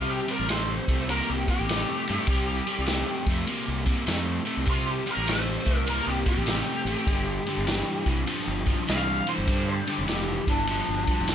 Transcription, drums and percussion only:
0.28 ride medium
0.49 snare loud
0.49 ride loud
0.88 kick medium
0.88 ride medium
1.09 ride medium
1.48 kick medium
1.48 ride medium
1.69 snare loud
1.69 ride medium
2.07 ride medium
2.27 kick loud
2.27 ride loud
2.67 ride medium
2.86 snare loud
2.86 ride medium
3.26 kick medium
3.26 ride medium
3.47 ride medium
3.86 kick medium
3.86 ride medium
4.07 snare loud
4.07 ride medium
4.47 ride medium
4.67 kick loud
4.67 ride medium
5.07 ride medium
5.28 snare loud
5.28 ride loud
5.67 kick medium
5.67 ride medium
5.87 ride medium
6.26 kick medium
6.26 ride medium
6.47 snare loud
6.47 ride medium
6.87 ride medium
7.07 kick loud
7.07 ride medium
7.47 ride medium
7.67 snare loud
7.67 ride loud
8.06 kick medium
8.06 ride medium
8.27 ride medium
8.67 kick medium
8.67 ride medium
8.88 snare loud
8.88 ride medium
9.27 ride medium
9.47 kick loud
9.47 ride medium
9.87 ride medium
10.08 snare loud
10.08 ride loud
10.47 kick medium
10.47 ride medium
10.67 ride medium
11.07 kick medium
11.07 ride medium
11.28 snare loud
11.28 ride medium

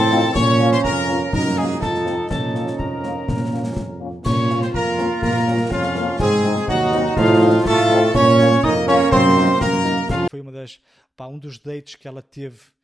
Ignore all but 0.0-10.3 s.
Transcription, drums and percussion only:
0.11 snare medium
0.35 concert bass drum loud
0.35 snare medium
0.35 crash soft
0.60 snare medium
0.72 snare medium
0.84 concert bass drum medium
1.09 snare medium
1.33 concert bass drum medium
1.33 snare medium
1.82 concert bass drum medium
1.82 snare medium
1.95 snare medium
2.07 snare medium
2.31 concert bass drum medium
2.31 snare medium
2.31 crash soft
2.55 snare medium
2.67 snare medium
2.79 concert bass drum medium
3.04 snare medium
3.28 concert bass drum medium
3.28 snare medium
3.76 concert bass drum medium
3.76 snare medium
4.26 concert bass drum loud
4.26 snare medium
4.26 crash medium
4.50 snare medium
4.62 snare medium
4.74 concert bass drum medium
4.99 snare medium
5.22 concert bass drum medium
5.22 snare medium
5.71 concert bass drum medium
5.71 snare medium
5.83 snare medium
5.95 snare medium
6.19 concert bass drum loud
6.19 snare medium
6.19 crash soft
6.44 snare medium
6.56 snare medium
6.68 concert bass drum medium
6.92 snare medium
7.17 concert bass drum loud
7.17 snare medium
7.65 concert bass drum medium
7.65 snare medium
7.78 snare medium
7.90 snare medium
8.14 concert bass drum loud
8.14 snare medium
8.14 crash soft
8.39 snare medium
8.52 snare medium
8.63 concert bass drum medium
8.88 snare medium
9.12 concert bass drum loud
9.12 snare medium
9.61 concert bass drum medium
9.61 snare medium
9.73 snare medium
9.85 snare medium
10.09 concert bass drum medium
10.09 snare medium
10.09 crash soft

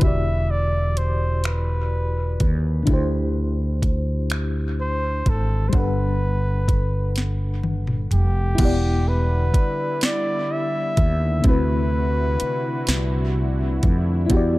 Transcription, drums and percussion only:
0.01 kick loud
0.01 closed hi-hat medium
0.97 closed hi-hat medium
1.44 finger snap medium
1.44 closed hi-hat medium
2.40 kick medium
2.40 closed hi-hat medium
2.87 kick loud
2.87 closed hi-hat medium
3.82 kick medium
3.82 closed hi-hat medium
4.30 finger snap medium
4.30 closed hi-hat medium
5.26 kick medium
5.26 closed hi-hat medium
5.73 kick loud
5.73 closed hi-hat medium
6.68 kick medium
6.68 closed hi-hat medium
7.16 snare medium
7.16 closed hi-hat medium
7.63 high tom medium
7.87 mid tom medium
8.11 closed hi-hat medium
8.11 mid tom medium
8.58 kick loud
8.58 closed hi-hat medium
8.58 crash medium
9.54 kick medium
9.54 closed hi-hat medium
10.01 snare loud
10.01 closed hi-hat medium
10.97 kick medium
10.97 closed hi-hat medium
11.44 kick loud
11.44 closed hi-hat medium
12.40 closed hi-hat medium
12.87 snare loud
12.87 closed hi-hat medium
13.83 kick medium
13.83 closed hi-hat medium
14.30 kick loud
14.30 closed hi-hat medium

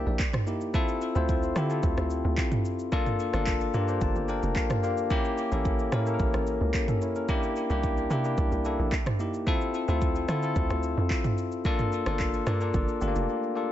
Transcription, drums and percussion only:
0.19 kick medium
0.19 clap medium
0.19 shaker medium
0.33 cross-stick loud
0.33 mid tom loud
0.33 shaker medium
0.47 shaker medium
0.61 shaker medium
0.74 kick loud
0.74 shaker medium
0.88 shaker soft
1.02 shaker loud
1.15 shaker medium
1.29 kick medium
1.29 shaker medium
1.43 shaker soft
1.56 cross-stick medium
1.56 shaker loud
1.70 shaker medium
1.83 kick loud
1.83 shaker medium
1.97 cross-stick medium
1.97 shaker soft
2.10 shaker loud
2.38 kick medium
2.38 clap medium
2.38 shaker medium
2.52 mid tom loud
2.52 shaker medium
2.65 shaker loud
2.79 shaker medium
2.92 kick loud
2.92 shaker medium
3.06 mid tom medium
3.06 shaker soft
3.20 shaker loud
3.33 cross-stick medium
3.33 shaker medium
3.47 kick medium
3.47 clap medium
3.47 shaker medium
3.61 shaker medium
3.74 shaker loud
3.88 shaker medium
4.01 kick loud
4.01 shaker medium
4.16 shaker soft
4.29 shaker medium
4.43 shaker medium
4.56 kick medium
4.56 clap medium
4.56 shaker medium
4.70 cross-stick loud
4.70 mid tom loud
4.70 shaker medium
4.84 shaker medium
4.97 shaker medium
5.10 kick loud
5.10 shaker medium
5.25 shaker soft
5.38 shaker loud
5.52 shaker medium
5.65 kick loud
5.65 shaker medium
5.79 shaker soft
5.92 cross-stick loud
5.92 shaker loud
6.06 shaker medium
6.19 kick loud
6.19 shaker medium
6.34 cross-stick medium
6.34 shaker soft
6.47 shaker medium
6.74 kick medium
6.74 clap loud
6.74 shaker medium
6.88 mid tom loud
6.88 shaker medium
7.02 shaker medium
7.16 shaker medium
7.29 kick loud
7.29 shaker medium
7.43 shaker soft
7.56 shaker loud
7.70 shaker medium
7.83 kick medium
7.83 shaker medium
7.97 shaker medium
8.11 shaker loud
8.25 shaker medium
8.38 kick loud
8.38 shaker medium
8.52 shaker soft
8.65 shaker medium
8.92 kick medium
8.92 clap medium
8.92 shaker medium
9.06 cross-stick loud
9.06 mid tom loud
9.06 shaker medium
9.20 shaker loud
9.34 shaker medium
9.47 kick loud
9.47 shaker medium
9.61 shaker soft
9.74 shaker loud
9.88 shaker medium
10.02 kick loud
10.02 shaker medium
10.15 shaker medium
10.29 cross-stick medium
10.29 shaker loud
10.43 shaker medium
10.56 kick loud
10.56 shaker medium
10.70 cross-stick medium
10.70 shaker soft
10.83 shaker loud
11.10 kick medium
11.10 clap loud
11.10 shaker medium
11.24 mid tom loud
11.24 shaker medium
11.38 shaker loud
11.52 shaker medium
11.65 kick loud
11.65 shaker medium
11.79 mid tom medium
11.79 shaker soft
11.92 shaker loud
12.06 cross-stick loud
12.06 shaker medium
12.20 kick medium
12.20 clap medium
12.20 shaker medium
12.34 shaker medium
12.47 cross-stick loud
12.47 shaker loud
12.61 shaker medium
12.74 kick loud
12.74 shaker medium
12.88 shaker soft
13.01 shaker medium
13.16 shaker medium

